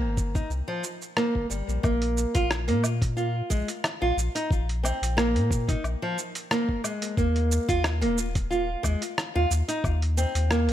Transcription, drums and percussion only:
0.17 kick loud
0.17 shaker medium
0.35 kick loud
0.35 shaker soft
0.51 shaker soft
0.84 shaker medium
1.02 shaker soft
1.17 cross-stick loud
1.17 shaker soft
1.35 kick medium
1.51 shaker medium
1.69 shaker soft
1.84 kick loud
1.84 low woodblock medium
1.84 shaker soft
2.02 closed hi-hat soft
2.17 shaker medium
2.35 kick loud
2.35 closed hi-hat medium
2.35 shaker soft
2.51 cross-stick loud
2.51 shaker soft
2.69 closed hi-hat soft
2.84 low woodblock medium
2.84 shaker medium
3.02 kick loud
3.02 closed hi-hat medium
3.02 shaker soft
3.17 shaker soft
3.50 kick medium
3.50 shaker medium
3.68 closed hi-hat medium
3.68 shaker soft
3.84 cross-stick loud
3.84 low woodblock medium
3.84 shaker soft
4.18 shaker medium
4.36 closed hi-hat medium
4.36 shaker soft
4.51 kick loud
4.51 shaker soft
4.69 closed hi-hat soft
4.85 low woodblock medium
4.85 shaker medium
5.03 closed hi-hat medium
5.03 shaker soft
5.18 cross-stick loud
5.18 shaker soft
5.36 closed hi-hat soft
5.51 kick loud
5.51 shaker medium
5.69 kick loud
5.69 closed hi-hat medium
5.69 shaker soft
5.84 low woodblock medium
5.84 shaker soft
6.18 shaker medium
6.35 closed hi-hat medium
6.35 shaker soft
6.51 cross-stick loud
6.51 shaker soft
6.69 kick medium
6.84 low woodblock medium
6.84 shaker medium
7.02 closed hi-hat medium
7.02 shaker soft
7.17 kick loud
7.17 shaker soft
7.36 closed hi-hat soft
7.52 shaker medium
7.69 kick loud
7.69 closed hi-hat medium
7.69 shaker soft
7.84 cross-stick loud
7.84 low woodblock medium
7.84 shaker soft
8.02 closed hi-hat soft
8.18 shaker medium
8.35 kick loud
8.35 closed hi-hat medium
8.35 shaker soft
8.52 shaker soft
8.84 kick medium
8.84 low woodblock medium
8.84 shaker medium
9.02 closed hi-hat medium
9.02 shaker soft
9.18 cross-stick loud
9.18 shaker soft
9.51 shaker medium
9.69 closed hi-hat soft
9.69 shaker soft
9.84 kick loud
9.84 low woodblock medium
9.84 shaker soft
10.02 closed hi-hat soft
10.18 shaker medium
10.35 closed hi-hat medium
10.35 shaker soft
10.51 cross-stick loud
10.51 shaker soft
10.69 closed hi-hat soft

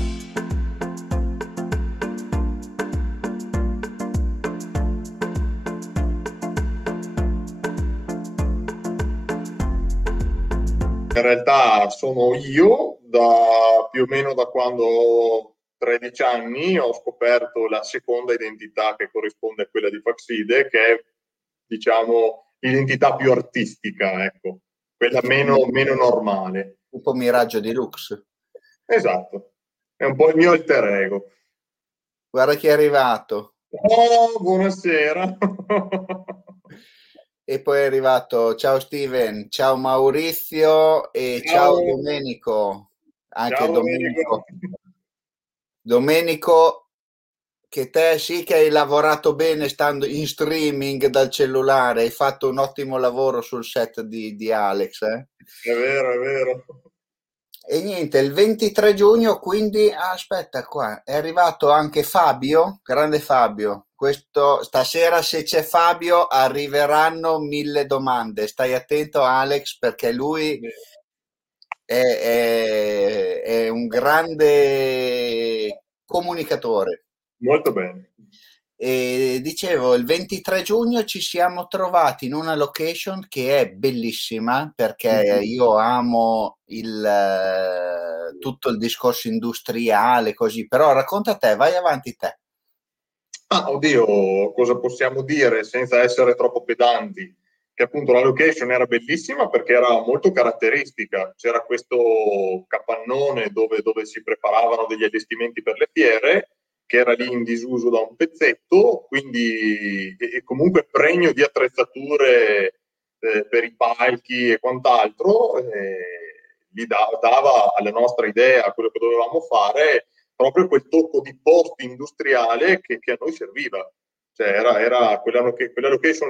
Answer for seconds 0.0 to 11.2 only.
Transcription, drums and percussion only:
0.20 shaker medium
0.37 cross-stick loud
0.37 shaker medium
0.50 kick medium
0.50 shaker medium
0.81 cross-stick medium
0.81 shaker medium
0.97 shaker medium
1.11 kick loud
1.11 shaker medium
1.41 cross-stick medium
1.41 shaker soft
1.57 shaker medium
1.72 kick loud
1.72 cross-stick loud
1.72 shaker medium
2.02 cross-stick loud
2.02 shaker medium
2.18 shaker medium
2.33 kick loud
2.33 shaker medium
2.63 shaker medium
2.79 cross-stick loud
2.79 shaker medium
2.92 kick medium
2.92 shaker medium
3.24 cross-stick medium
3.24 shaker medium
3.40 shaker medium
3.54 kick loud
3.54 shaker medium
3.83 cross-stick medium
3.83 shaker medium
3.99 shaker medium
4.14 kick loud
4.14 shaker medium
4.44 cross-stick loud
4.44 shaker medium
4.60 shaker medium
4.75 kick loud
4.75 shaker medium
5.05 shaker medium
5.22 cross-stick loud
5.22 shaker medium
5.35 kick medium
5.35 shaker medium
5.66 cross-stick medium
5.66 shaker medium
5.82 shaker medium
5.96 kick loud
5.96 shaker medium
6.26 cross-stick medium
6.26 shaker medium
6.42 shaker medium
6.57 kick loud
6.57 cross-stick loud
6.57 shaker medium
6.86 cross-stick loud
6.86 shaker medium
7.03 shaker medium
7.17 kick loud
7.17 shaker medium
7.47 shaker medium
7.64 cross-stick loud
7.64 shaker medium
7.77 kick medium
7.77 shaker medium
8.09 shaker medium
8.25 shaker medium
8.38 kick loud
8.38 shaker medium
8.68 cross-stick medium
8.68 shaker soft
8.84 shaker medium
8.99 kick medium
8.99 cross-stick medium
8.99 shaker medium
9.29 cross-stick loud
9.29 shaker medium
9.45 shaker medium
9.60 kick loud
9.60 shaker medium
9.90 shaker medium
10.06 cross-stick loud
10.06 shaker medium
10.20 kick medium
10.20 shaker medium
10.51 cross-stick medium
10.51 shaker medium
10.67 shaker medium
10.81 kick loud
10.81 shaker medium
11.11 cross-stick medium
11.11 shaker medium

